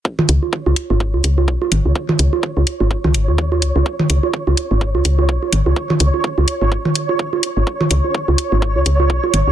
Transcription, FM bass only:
0.29 C#2
0.66 C#2
0.90 G#1
1.14 C#2
1.24 C#2
1.48 B1
1.72 G#1
1.85 C#2
2.19 C#2
2.57 C#2
2.81 G#1
3.04 C#2
3.14 G#1
3.28 D#2
3.62 C#2
3.76 C#2
4.10 C#2
4.47 C#2
4.71 G#1
4.95 C#2
5.05 C#2
5.29 B1
5.53 G#1
5.66 C#2
6.00 C#2
6.38 C#2
6.62 G#1
7.57 G#1
7.91 C#2
8.28 C#2
8.52 G#1
8.76 C#2
8.86 C#2
9.10 B1
9.34 G#1
9.47 C#2

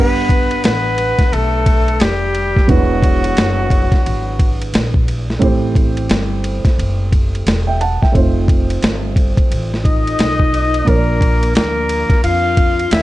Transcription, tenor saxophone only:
Already playing: B3
0.65 B3
1.33 A3
2.02 G3
2.70 F#3
9.85 D#4
10.87 A#3
11.55 A#3
12.24 F4
12.92 E4

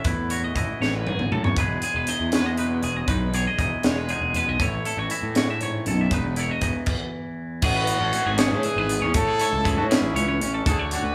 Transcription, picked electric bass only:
0.05 E2
0.55 A1
0.80 A1
1.19 A1
1.31 A2
1.44 E2
1.56 E1
1.94 E1
2.20 E2
2.83 E1
3.07 B1
3.58 E1
3.84 E1
4.21 E1
4.34 E2
4.47 B1
4.59 A1
4.97 A1
5.22 A2
5.87 B1
6.11 E1
6.61 E1
7.62 A1
8.01 A1
8.26 G#1
8.51 A2
8.76 G#1
9.01 E2
9.14 A2
9.53 C#2
9.78 A2
10.02 A1
10.14 C#2
10.40 A1
10.66 D2
11.03 D2

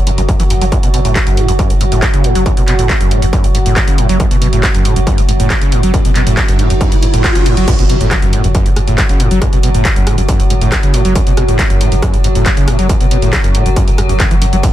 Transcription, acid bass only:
0.07 F#2
0.18 F#2
0.29 F#2
0.40 E3
0.50 F#2
0.61 F#3
0.72 F#2
0.83 B2
0.94 B2
1.05 A2
1.16 E2
1.27 F#2
1.37 A2
1.48 F#2
1.59 F#2
1.70 A2
1.81 G#2
1.92 A2
2.03 E2
2.14 C#3
2.24 A2
2.35 F#3
2.46 F#2
2.57 B2
2.68 B2
2.79 A2
2.89 E2
3.01 F#2
3.11 A2
3.22 F#2
3.33 F#2
3.44 A2
3.55 G#2
3.66 A2
3.76 E2
3.88 C#3
3.98 A2
4.09 F#3
4.20 F#2
4.31 B2
4.42 B2
4.53 A2
4.63 E2
4.75 F#2
4.85 A2
4.96 F#2
5.07 F#2
5.18 A2
5.29 G#2
5.40 A2
5.50 E2
5.61 C#3
5.72 A2
5.83 F#3
5.94 F#2
6.05 B2
6.16 B2
6.27 A2
6.37 E2
6.48 F#2
6.59 A2
6.70 F#2
6.81 F#2
6.92 A2
7.03 G#2
7.14 A2
7.24 E2
7.35 C#3
7.46 A2
7.57 F#3
7.68 F#2
7.79 B2
7.90 B2
8.01 A2
8.11 E2
8.22 F#2
8.33 A2
8.44 F#2
8.55 F#2
8.66 A2
8.76 G#2
8.88 A2
8.98 E2
9.09 C#3
9.20 A2
9.31 F#3
9.42 F#2
9.53 B2
9.63 B2
9.74 A2
9.85 E2
9.96 F#2
10.07 A2
10.18 F#2
10.29 F#2
10.40 A2
10.50 G#2
10.61 A2
10.72 E2
10.83 C#3
10.94 A2
11.05 F#3
11.16 F#2
11.27 B2
11.37 B2
11.48 A2
11.59 E2
11.70 F#2
11.81 A2
11.92 F#2
12.02 F#2
12.14 A2
12.24 G#2
12.35 A2
12.46 E2
12.57 C#3
12.68 A2
12.79 F#3
12.89 F#2
13.01 B2
13.11 B2
13.22 A2
13.33 E2
13.44 F#2
13.55 A2
13.66 F#2
13.76 F#2
13.88 A2
13.98 F#2
14.09 F#2
14.20 F#2
14.31 E3
14.42 F#2
14.53 F#3
14.63 F#2

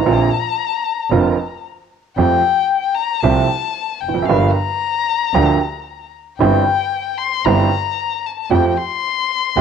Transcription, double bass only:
0.06 A#1
1.10 F1
2.17 F2
3.23 C2
4.02 F1
4.28 G1
5.33 D2
6.39 G1
7.45 G1
8.51 F2
9.56 C2

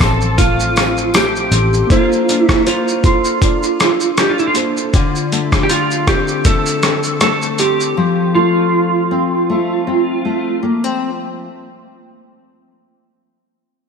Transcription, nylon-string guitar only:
Already playing: F3
0.01 C4
0.38 A3
0.76 C4
1.14 A3
1.52 C4
1.91 A#3 C5
2.29 D4
2.67 C5
3.05 A4
3.43 D4
3.81 A4
4.18 D4
4.56 A4
4.94 D3 F4
5.32 A3
5.70 F4
6.08 C4
6.46 A3
6.83 C4
7.21 A3
7.60 C4
7.97 F3
8.36 A3
9.11 C4
9.50 A3
9.87 C4
10.25 A3
10.63 A#3
10.84 C4

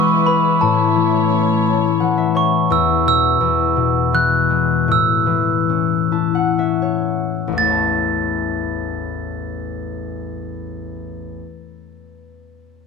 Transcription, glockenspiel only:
Already playing: C#6
0.27 B5
0.61 A5
2.37 C#6
2.72 E6
3.08 E6
4.15 F#6
4.92 E6
7.58 A6

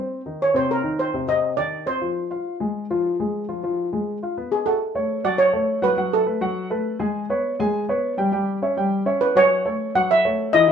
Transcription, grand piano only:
Already playing: C4 C5
0.26 D#3 D#4
0.54 C3 C4
0.84 D#3 D#4
1.14 C3 C4
1.28 C3 C4
1.57 D#3 D#4
1.86 C4 C5
2.01 F3 F4
2.31 F4 F5
2.60 G#3 G#4
2.90 F3 F4
3.20 G#3 G#4
3.49 F3 F4
3.63 F3 F4
3.93 G#3 G#4
4.23 F4 F5
4.37 B3 B4
4.67 F#4 F#5
4.95 A3 A4 C#5
5.24 F#3 F#4 F#5
5.53 A3 A4 C#5
5.82 F#3 F#4 F#5
5.97 F#3 F#4 F#5
6.26 A3 A4 B4
6.41 F#3 F#4 F#5
6.70 A3 A4 B4
6.99 G#3 G#4 G#5
7.29 B3 B4 C#5
7.59 G#3 G#4 G#5
7.89 B3 B4 C#5
8.17 G3 G4 G5
8.32 G3 G4 G5
8.62 C#4 C#5 E5
8.77 G3 G4 G5
9.06 C#4 C#5 E5
9.35 F#3 F#4 F#5
9.65 A3 A4 C#5
9.95 F#3 F#4 F#5
10.25 A3 A4 C#5
10.54 E3 E4 E5
10.68 E3

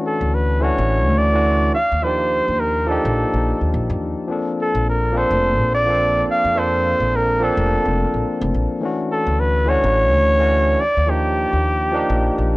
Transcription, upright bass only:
0.21 D2
0.78 A1
1.06 D2
1.92 D#2
2.48 D#2
3.05 A#1
3.34 A#1
3.61 D#2
3.74 A#1
3.90 G2
4.02 D#2
4.75 A#1
5.31 F1
5.59 A#1
6.44 F2
7.00 A#1
7.57 F1
7.85 F1
8.14 A#1
8.41 F1
8.55 A#1
9.27 D2
9.84 A1
10.12 D2
10.97 D#2
11.53 D#2
12.10 A#1
12.38 A#1

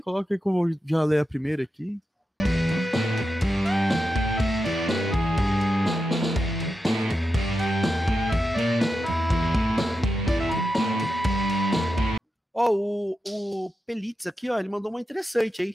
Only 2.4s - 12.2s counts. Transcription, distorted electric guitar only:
2.46 E2 E3
2.72 muted distorted electric guitar stroke
2.95 A2 A3
3.21 E2
3.43 G2 G3
3.92 E2
4.15 A2 A3
4.40 A2 A3
4.65 E2 E3
4.89 G2 G3
5.13 E2 E3
5.39 G2 G3
5.88 E2 E3
6.37 E2 E3
6.62 muted distorted electric guitar stroke
6.86 A2 A3
7.11 E2
7.35 G2 G3
7.85 E2
8.09 A2 A3
8.34 E2
8.57 A#2 A#3
8.83 E2
9.09 E2
9.33 E2 E3
9.55 A2 A3
9.79 E2
10.04 G2 G3
10.27 E2 E3
10.53 muted distorted electric guitar stroke
10.78 A2 A3
11.03 E2
11.26 G2 G3
11.74 E2
11.97 A2 A3

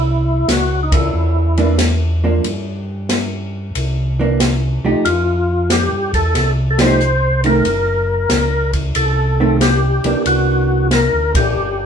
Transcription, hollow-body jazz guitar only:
1.58 E3 A#3 D4
2.24 F3 A#3 D4
4.20 E3 A#3 D4
4.85 F3 A3 D#4 G4
6.80 F3 A3 D#4 G4
7.44 D#3 A3 C4
9.40 D#3 A3 C4
10.05 E3 A#3 D4

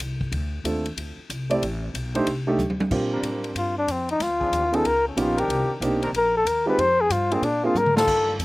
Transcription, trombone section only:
3.12 G3 C4 D4 A#4
4.40 F3 C4 D4 G#4
5.38 D#3 C4 D4 A#4
6.02 D#3 C4 D4 A#4
7.94 D#3 G3 D4 F4

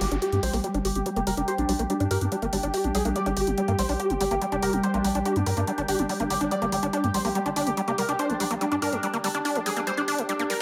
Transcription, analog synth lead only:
0.01 G4
0.22 G4
0.32 G4
0.43 C5
0.53 G4
0.64 G4
0.85 G4
0.95 G4
1.16 G4
1.27 A#4
1.37 G4
1.48 C5
1.58 D4
1.69 D4
1.90 D4
2.00 D4
2.11 A#4
2.21 D4
2.32 D4
2.53 D4
2.63 D4
2.84 D4
2.95 G#4
3.05 D4
3.16 D5
3.26 G4
3.37 G4
3.58 G4
3.68 G4
3.79 C5
3.89 G4
4.00 G4
4.21 G4
4.31 G4
4.52 G4
4.63 A#4
4.73 G4
4.84 C5
4.94 D4
5.04 D4
5.25 D4
5.36 D4
5.46 A#4
5.57 D4
5.67 D4
5.88 D4
5.99 D4
6.20 D4
6.30 G4
6.41 D4
6.51 D5
6.62 G4
6.72 G4
6.93 G4
7.04 G4
7.14 C5
7.25 G4
7.35 G4
7.56 G4
7.67 G4
7.88 G4
7.98 A#4
8.09 G4
8.19 C5
8.30 D4
8.40 D4
8.61 D4
8.72 D4
8.82 A#4
8.93 D4
9.03 D4
9.24 D4
9.35 D4
9.55 D4
9.66 G#4
9.76 D4
9.87 C5
9.97 D4
10.08 D4
10.29 D4
10.39 D4
10.50 A#4

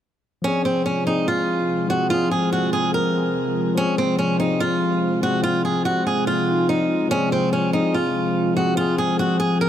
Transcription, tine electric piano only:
0.42 F3 C4
0.47 G#4
1.04 F3 C4
1.10 G#4
1.88 F3 C4
1.93 G#4
2.09 F3 C4
2.14 G#4
2.70 F3 C4
2.76 G#4
3.13 F3 C4
3.18 G#4
3.75 F3 C4
3.80 G#4
4.37 F3 C4
4.42 G#4
5.21 F3 C4
5.26 G#4
5.42 F3 C4
5.48 F4
6.03 F3 C4
6.09 G#4
6.45 F3 C4
6.51 D#4
7.09 F3 C4
7.14 G#4
7.71 F3 C4
7.76 G#4
8.54 F3 C4
8.60 G#4
8.75 F3 C4
8.81 G#4
9.37 F3 C4
9.42 G#4

